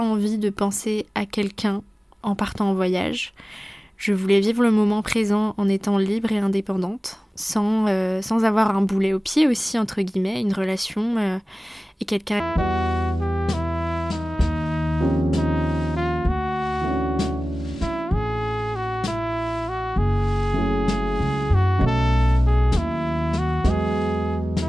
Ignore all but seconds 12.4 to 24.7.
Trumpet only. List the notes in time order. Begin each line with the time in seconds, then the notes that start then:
Already playing: E4
12.58 F#4
13.21 G4
13.53 E4
14.13 D#4
15.38 D#4
15.97 F4
16.29 F#4
17.82 E4
18.14 G#4
18.76 F#4
19.08 E4
19.69 F#4
19.98 G#4
21.55 F#4
21.87 A4
22.47 G#4
22.78 E4
23.38 F#4
23.70 G#4
24.62 E4